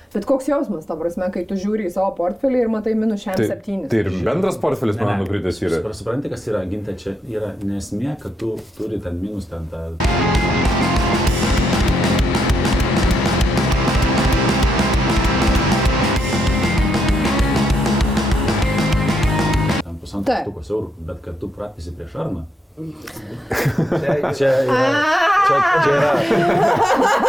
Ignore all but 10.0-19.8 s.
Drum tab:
CC |----------------|x---------------|----------------|----------------|
RD |----------------|----x---x---x---|x---x---x---x---|x---x---x---x---|
HH |----------------|----------------|----------------|----------------|
SD |o---o---o-o-o-o-|--o---o---o---o-|--o---o---o---o-|--o---o---o---o-|
BD |o---o---o---o---|o--oo--oo---o---|o--oo--oo---o---|o--oo--oo---o---|

CC |----------------|x---------------|----------------|----------------|
RD |x---x---x---x---|----------------|----------------|----------------|
HH |----------------|----o---o---o---|o---o---o---o---|o---o---o---o---|
SD |--o---o---o---o-|--o---o---o---o-|--o---o---o---o-|--o---o---o---o-|
BD |o--oo--oo---o---|o---o---o---o---|o---o---o---o---|o---o---o---o---|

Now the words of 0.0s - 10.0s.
Bet koks jausmas, ta prasme, kai tu žiūri į savo portfelį ir matai minus Tai, 67. tai ir bendras portfelis man nukritęs yra. Supra- Supranti, kas yra ginta, čia yra nesmė, kad tu turi ten minus ten, tą-